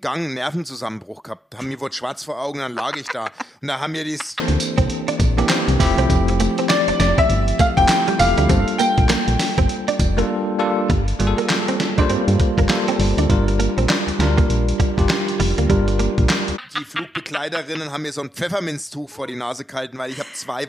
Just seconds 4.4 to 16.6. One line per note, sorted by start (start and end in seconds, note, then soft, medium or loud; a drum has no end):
4.40 5.37 E3 medium
4.40 5.38 A#3 medium
4.40 5.38 C4 medium
4.40 5.38 D4 medium
4.40 5.80 E4 medium
4.40 5.39 G4 medium
4.40 4.51 A4 loud
4.40 4.85 C5 medium
4.48 4.58 D2 medium
4.48 muted clean electric guitar stroke soft
4.48 closed hi-hat medium
4.60 closed hi-hat medium
4.60 tambourine medium
4.78 4.87 C2 medium
4.78 4.85 C4 medium
4.78 kick loud
4.78 closed hi-hat medium
4.90 closed hi-hat medium
5.08 5.15 D4 medium
5.08 closed hi-hat medium
5.20 5.44 A#1 medium
5.20 muted clean electric guitar stroke soft
5.20 kick medium
5.20 closed hi-hat medium
5.20 tambourine medium
5.37 5.67 E3 medium
5.37 5.67 A#3 medium
5.37 5.45 A#3 medium
5.37 5.67 C4 medium
5.37 5.67 D4 medium
5.37 5.67 G4 loud
5.37 closed hi-hat soft
5.49 5.61 C4 medium
5.49 snare loud
5.49 clap loud
5.49 closed hi-hat medium
5.49 tambourine medium
5.68 5.77 C2 loud
5.68 muted clean electric guitar stroke soft
5.68 closed hi-hat medium
5.79 5.95 F1 loud
5.79 6.77 F3 loud
5.79 6.77 A3 loud
5.79 6.77 C4 loud
5.79 6.77 E4 loud
5.79 6.77 G4 loud
5.79 kick loud
5.79 open hi-hat medium
5.79 tambourine medium
5.98 6.07 C2 medium
5.98 6.05 C4 medium
5.98 closed hi-hat medium
6.10 6.48 F1 loud
6.10 kick loud
6.10 closed hi-hat medium
6.10 tambourine medium
6.28 muted clean electric guitar stroke soft
6.28 closed hi-hat medium
6.40 6.51 A3 medium
6.40 closed hi-hat medium
6.40 tambourine medium
6.58 6.66 C4 medium
6.58 closed hi-hat soft
6.69 6.98 D5 loud
6.69 snare loud
6.69 clap medium
6.69 closed hi-hat medium
6.69 tambourine loud
6.88 6.93 F1 medium
6.88 6.95 D4 medium
6.88 closed hi-hat medium
7.00 7.14 F1 medium
7.00 7.17 D5 medium
7.00 muted clean electric guitar stroke soft
7.00 snare medium
7.00 closed hi-hat medium
7.00 tambourine medium
7.18 7.25 C4 medium
7.18 7.57 E5 loud
7.18 kick medium
7.18 closed hi-hat medium
7.29 7.53 G1 loud
7.29 closed hi-hat medium
7.48 closed hi-hat medium
7.59 7.71 A3 medium
7.59 7.65 F5 loud
7.59 kick loud
7.59 closed hi-hat medium
7.59 tambourine medium
7.77 7.87 F1 medium
7.77 8.06 F3 medium
7.77 8.07 A3 medium
7.77 8.07 C4 medium
7.77 8.07 E4 medium
7.77 8.07 G4 medium
7.77 8.20 G5 loud
7.77 kick medium
7.77 closed hi-hat medium
7.89 snare loud
7.89 clap loud
7.89 closed hi-hat medium
7.89 tambourine medium
8.08 8.15 G3 medium
8.08 closed hi-hat medium
8.18 8.34 E1 loud
8.18 8.41 F3 medium
8.18 8.41 A3 medium
8.18 8.41 C4 medium
8.18 8.41 E4 medium
8.18 8.42 G4 medium
8.18 8.76 F5 loud
8.18 muted clean electric guitar stroke soft
8.18 open hi-hat medium
8.18 tambourine medium
8.38 8.47 D2 loud
8.38 8.45 G3 medium
8.38 closed hi-hat medium
8.49 8.64 G1 loud
8.49 9.30 G3 medium
8.49 9.30 A#3 medium
8.49 8.61 C4 medium
8.49 9.30 D4 medium
8.49 9.30 F4 medium
8.49 9.30 A4 loud
8.49 kick loud
8.49 closed hi-hat medium
8.49 tambourine medium
8.68 closed hi-hat medium
8.78 8.91 A#3 medium
8.78 10.55 G5 loud
8.78 closed hi-hat medium
8.78 tambourine medium
8.98 9.07 A#1 medium
8.98 muted clean electric guitar stroke soft
8.98 kick loud
8.98 closed hi-hat soft
9.09 9.21 A#3 medium
9.09 snare loud
9.09 clap medium
9.09 closed hi-hat medium
9.09 tambourine loud
9.28 9.37 A#1 medium
9.28 muted clean electric guitar stroke soft
9.28 closed hi-hat medium
9.39 snare medium
9.39 open hi-hat medium
9.39 tambourine medium
9.58 9.67 G1 loud
9.58 9.65 C4 medium
9.58 kick medium
9.58 closed hi-hat medium
9.69 closed hi-hat medium
9.88 9.95 D4 medium
9.88 closed hi-hat medium
9.99 10.23 F1 medium
9.99 muted clean electric guitar stroke soft
9.99 kick medium
9.99 closed hi-hat medium
9.99 tambourine medium
10.17 10.46 G3 medium
10.17 10.47 A#3 medium
10.17 10.25 A#3 medium
10.17 10.47 D4 medium
10.17 10.47 F4 medium
10.17 10.47 A4 medium
10.17 closed hi-hat soft
10.58 10.81 G3 medium
10.58 10.81 A#3 loud
10.58 10.81 D4 loud
10.58 10.81 F4 medium
10.58 10.81 A4 loud
10.90 11.14 G1 loud
10.90 11.01 G3 medium
10.90 kick loud
10.90 closed hi-hat medium
11.08 closed hi-hat medium
11.19 11.34 G1 medium
11.19 11.70 G3 loud
11.19 11.71 A#3 medium
11.19 11.71 F4 medium
11.19 11.28 G#4 medium
11.19 muted clean electric guitar stroke soft
11.19 closed hi-hat medium
11.27 11.75 A4 loud
11.38 11.45 A#3 medium
11.38 closed hi-hat soft
11.50 snare loud
11.50 clap medium
11.50 closed hi-hat medium
11.68 11.76 C4 medium
11.68 closed hi-hat medium
11.80 muted clean electric guitar stroke soft
11.80 snare medium
11.80 closed hi-hat medium
11.98 12.44 G3 loud
11.98 12.44 A#3 loud
11.98 12.06 D4 medium
11.98 12.44 F4 loud
11.98 12.45 C5 loud
11.98 kick medium
11.98 closed hi-hat soft
12.09 12.17 G2 soft
12.09 12.21 C4 medium
12.09 closed hi-hat medium
12.28 12.37 G2 loud
12.28 closed hi-hat medium
12.40 muted clean electric guitar stroke soft
12.40 kick medium
12.40 closed hi-hat medium
12.58 12.67 G1 medium
12.58 12.65 A#3 medium
12.58 kick medium
12.58 closed hi-hat soft
12.69 13.28 G3 medium
12.69 13.28 A#3 medium
12.69 13.29 F4 medium
12.69 13.29 A4 medium
12.69 snare loud
12.69 clap medium
12.69 closed hi-hat medium
12.88 12.95 C4 medium
12.88 closed hi-hat medium
12.99 13.14 G1 medium
12.99 muted clean electric guitar stroke soft
12.99 open hi-hat medium
13.17 13.27 D2 medium
13.17 13.25 D4 medium
13.17 closed hi-hat medium
13.29 13.68 G1 loud
13.29 13.88 G3 medium
13.29 13.88 D4 medium
13.29 13.89 F4 medium
13.29 13.89 A#4 loud
13.29 kick loud
13.29 closed hi-hat medium
13.48 muted clean electric guitar stroke soft
13.48 closed hi-hat soft
13.59 13.71 A#3 medium
13.59 closed hi-hat medium
13.78 13.87 A#1 medium
13.78 13.85 C4 medium
13.78 closed hi-hat soft
13.89 14.01 D4 medium
13.89 snare loud
13.89 clap medium
13.89 closed hi-hat medium
14.07 14.12 D2 soft
14.07 muted clean electric guitar stroke soft
14.07 closed hi-hat medium
14.19 14.43 D2 medium
14.19 14.71 G3 medium
14.19 14.71 D4 medium
14.19 14.71 F4 medium
14.19 14.71 A#4 loud
14.19 snare medium
14.19 closed hi-hat medium
14.38 14.45 A#3 medium
14.38 kick medium
14.38 closed hi-hat medium
14.49 14.73 A#1 medium
14.49 closed hi-hat medium
14.69 closed hi-hat medium
14.80 14.91 G3 medium
14.80 kick medium
14.80 closed hi-hat medium
14.98 15.07 G1 medium
14.98 15.44 G3 medium
14.98 15.44 D4 medium
14.98 15.44 F4 medium
14.98 15.44 G4 medium
14.98 kick medium
14.98 closed hi-hat soft
15.09 muted clean electric guitar stroke soft
15.09 snare loud
15.09 clap medium
15.09 closed hi-hat medium
15.28 closed hi-hat medium
15.40 15.54 F1 loud
15.40 15.51 G3 medium
15.40 open hi-hat medium
15.58 15.67 D2 medium
15.58 15.65 A#3 medium
15.58 closed hi-hat medium
15.69 16.08 G1 loud
15.69 16.28 G3 medium
15.69 15.81 G3 medium
15.69 16.28 D4 medium
15.69 16.29 F4 medium
15.69 16.29 A#4 medium
15.69 kick loud
15.69 closed hi-hat medium
15.88 muted clean electric guitar stroke soft
15.88 closed hi-hat soft
15.99 16.11 A#3 medium
15.99 closed hi-hat medium
16.18 16.27 A#1 medium
16.18 kick medium
16.18 closed hi-hat soft
16.29 snare loud
16.29 clap medium
16.29 closed hi-hat medium
16.48 16.53 D2 soft
16.48 closed hi-hat medium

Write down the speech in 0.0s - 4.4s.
Gang einen Nervenzusammenbruch gehabt. Haben mir wurde schwarz vor Augen, dann lag ich da. Und da haben mir die,